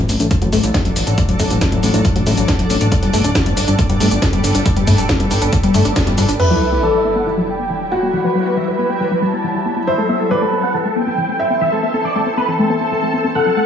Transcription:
Already playing: F#3 D4 A4 D5
0.09 A1 D4, open hi-hat, shaker
0.20 A1 D4, closed hi-hat, shaker
0.31 D3, kick, closed hi-hat, shaker
0.42 A1 F#3, closed hi-hat
0.53 A1 A3, open hi-hat, shaker
0.63 A1 D4, closed hi-hat, shaker
0.74 D3, kick, snare, closed hi-hat, shaker
0.85 A1 F#3, closed hi-hat
0.96 A1 D4, open hi-hat, shaker
1.07 A1 D4, closed hi-hat, shaker
1.18 D3, kick, closed hi-hat, shaker
1.29 A1 F#3, closed hi-hat
1.40 A1 A3, kick, open hi-hat, shaker
1.50 A1 D4, closed hi-hat, shaker
1.61 D3, kick, snare, closed hi-hat, shaker
1.72 A1 F#3, closed hi-hat
1.83 A1 D4, open hi-hat, shaker
1.94 A1 D4, closed hi-hat, shaker
2.05 D3, kick, closed hi-hat, shaker
2.16 A1 F#3, closed hi-hat
2.26 A1 A3, open hi-hat, shaker
2.37 A1 D4, closed hi-hat, shaker
2.48 D3, kick, snare, closed hi-hat, shaker
2.59 A1 F#3, closed hi-hat
2.70 A1 D4, open hi-hat, shaker
2.81 A1 D4, closed hi-hat, shaker
2.92 D3 G3 A4, kick, closed hi-hat, shaker
3.03 G1 G3, closed hi-hat
3.13 G1 A3, open hi-hat, shaker
3.24 D1 D4, closed hi-hat, shaker
3.35 D3, kick, snare, closed hi-hat, shaker
3.46 G1 G3, closed hi-hat
3.57 G1 D4, open hi-hat, shaker
3.68 G1 D4, closed hi-hat, shaker
3.79 D3, kick, closed hi-hat, shaker
3.90 G1 G3, closed hi-hat
4.00 G1 A3, open hi-hat, shaker
4.11 G1 D4, closed hi-hat, shaker
4.22 D3, kick, snare, closed hi-hat, shaker
4.33 G1 G3, closed hi-hat
4.44 G1 D4, open hi-hat, shaker
4.55 G1 D4, closed hi-hat, shaker
4.66 D3, kick, closed hi-hat, shaker
4.76 G1 G3, closed hi-hat
4.87 G1 A3, kick, open hi-hat, shaker
4.98 D1 D4, closed hi-hat, shaker
5.09 D3, kick, snare, closed hi-hat, shaker
5.20 G1 G3, closed hi-hat
5.31 G1 D4, open hi-hat, shaker
5.42 G1 D4, closed hi-hat, shaker
5.53 D3, kick, closed hi-hat, shaker
5.63 G1 G3, closed hi-hat
5.74 G1 A3, open hi-hat, shaker
5.85 G1 D4, closed hi-hat, shaker
5.96 D3, kick, snare, closed hi-hat, shaker
6.07 G1 G3, closed hi-hat
6.18 G1 D4, open hi-hat, shaker
6.29 G1 D4, closed hi-hat, shaker
6.39 E3 F#3 G3 E4 B4 E5, crash, sub drop
6.50 F#3 E4
6.61 G3 E5
6.72 B3 E4
6.83 E3 A4 D5
6.94 F#3 E4
7.05 B3 E4
7.16 B3 F#5
7.26 E3 E4
7.37 F#3 E4
7.48 G3 G5
7.59 B3
7.70 E3
7.81 F#3
7.92 B3 F#4
8.03 B3
8.13 E3 F#5
8.24 F#3 B4
8.35 G3 F#5
8.46 B3 B4
8.57 E3 E5
8.68 F#3 B4
8.79 B3 B4
8.90 B3 G5
9.00 E3 B4
9.11 F#3 B4
9.22 G3 A5
9.33 B3
9.44 E3
9.55 F#3
9.66 B3
9.76 B3
9.87 E3 C4 A4 C5 E5
9.98 A3 A4
10.09 B3 E5
10.20 C4 A4
10.31 E3 B4 D5
10.42 A3 A4
10.53 C4 A4
10.63 C4 F#5
10.74 E3 A4
10.85 A3 A4
10.96 B3 G5
11.07 C4
11.18 E3
11.29 A3
11.39 C4 E5
11.50 C4
11.61 E3 E5
11.72 A3 A4
11.83 B3 E5
11.94 C4 A4
12.05 E3 D5
12.16 A3 A4
12.26 C4 A4
12.37 C4 B4
12.48 E3 A4
12.59 A3 A4
12.70 B3 A4
12.81 C4
12.92 E3
13.02 A3
13.13 C4
13.24 C4
13.35 A2 D3 A3 F#4 A4 F#5
13.46 F#3 A4
13.57 A3 F#5

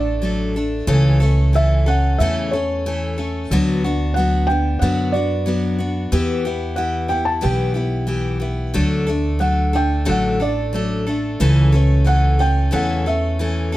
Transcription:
Already playing: A1 A3 D4 A4 D5
0.22 F#3 A3 D4 A4
0.56 A3 D4 A4
0.87 C#2 C#3 E3 A3 C#4 A4
1.20 A3 C#4 A4
1.53 E3 A3 C#4 A4 E5
1.86 A3 C#4 A4 F#5
2.18 E2 C#3 E3 A3 C#4 A4 E5
2.51 C#4 A4 C#5
2.55 A3
2.86 E3 A3 C#4 A4
3.18 A3 C#4 A4
3.51 D2 D3 F#3 B3 D4 F#4
3.84 B3 D4 F#4
4.14 F#3 B3 F#5
4.18 D4 F#4
4.47 D4 G5
4.51 B3
4.79 F#2 D3 F#3 B3 D4 F#5
4.84 F#4
5.12 D4 F#4 D5
5.16 B3
5.46 F#3 B3 D4 F#4
5.79 B3 D4 F#4
6.12 E2 E3 B3 E4 G4
6.45 B3 E4 G4
6.76 E3 B3 E4 G4 F#5
7.08 B3 E4 G4 G5
7.25 A5
7.41 B1 E3 B3 E4 G4 G5
7.74 B3 E4 G4
8.07 E3 B3 E4 G4
8.40 B3 E4 G4
8.74 D2 D3 F#3 A3 D4 A4
9.07 A3 D4 A4
9.39 F#3 A3 D4 A4 F#5
9.73 A3 D4 A4 G5
10.05 A1 D3 F#3 A3 D4 A4
10.09 F#5
10.40 A3 D4 A4 D5
10.73 F#3 A3 D4 A4
11.07 A3 D4 A4
11.40 C#2 C#3 E3 A3 C#4 A4
11.72 A3 C#4 A4
12.05 E3 A3 C#4 A4 F#5
12.39 A3 C#4 A4 G5
12.71 E2 C#3 E3 A3 C#4 A4 F#5
13.06 A3 C#4 A4 E5
13.39 E3 A3 C#4 A4
13.72 C#4 A4

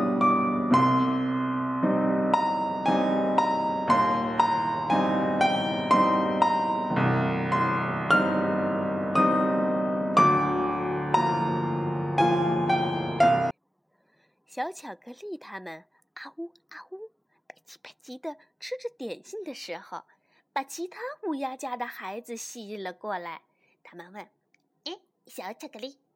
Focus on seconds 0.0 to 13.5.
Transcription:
Already playing: B1 B2 G3 D4 G4 D5 D#5 F5 D#6
0.21 D6
0.71 C2 C3 C6
1.83 G3 C4 D#4
2.34 A#5
2.86 G3 C4 D#4 G#5
3.38 A#5
3.87 D#2 C6
3.92 D#1
4.40 A#5
4.90 G3 C4 D#4 G#5
5.41 G5
5.91 G3 C4 D#4 C6
6.42 A#5
6.90 C1
6.96 C2
7.52 C6
8.11 G3 C4 D#4 F6
9.15 G3 C4 D#4 D#6
10.17 D1 D2 D6
11.14 F3 A#3 F4 A#5
12.18 F3 A#3 F4 G#5
12.69 G5
13.20 C1 C2 F5

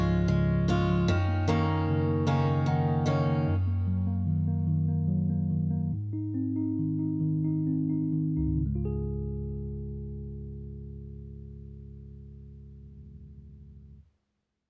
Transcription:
Already playing: C#2 G#2 C#3 F3 G#3 C#4 F4
0.08 F3
0.28 C#3 G#3
0.50 F3
0.68 G#2 G#3 C#4 F4
0.89 F3
1.08 F#2 D#3 C#4
1.28 A#3
1.48 D#3 A#3 C#4
1.69 A#3
1.88 C#3
2.08 A#3
2.27 C#3 D#3 A#3 C#4 G#5
2.48 A#3
2.66 D#3 F#5
2.88 A#3 D#5
3.06 C#3 D#3 A#3 C#4 C#5
3.28 A#3
3.48 F#2
3.67 A#3
3.87 F#3
4.07 A#3
4.27 D#3
4.48 A#3
4.67 D#3
4.88 A#3
5.08 F#3
5.30 A#3
5.50 D#3
5.71 A#3
5.93 G#2
6.13 D#4
6.34 C4
6.56 D#4
6.79 D#3
6.99 D#4
7.21 D#3
7.44 D#4
7.67 C4
7.89 D#4
8.13 D#3
8.37 C#2 D#4
8.47 G#2
8.56 C#3
8.66 G#3
8.75 F4
8.85 G#4

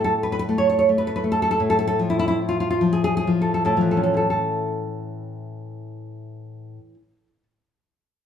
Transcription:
Already playing: A2 A3
0.04 A4
0.23 B4
0.32 B4
0.39 B4
0.49 A3
0.58 C#5
0.70 C#5
0.79 C#5
0.89 A3
0.98 B4
1.07 B4
1.16 B4
1.24 A3
1.32 A4
1.42 A4
1.51 A4
1.60 A2
1.70 A4
1.87 A4
1.99 F3
2.10 E4
2.19 E4
2.28 E4
2.49 F4
2.60 F4
2.70 F4
2.81 F3
2.93 G#4
3.04 G#4
3.17 G#4
3.27 F3
3.42 A4
3.54 A4
3.65 A2 A4
3.77 F3
3.81 E3
3.91 A4
3.97 C#4
4.03 A4
4.14 E4 A4
4.30 A4

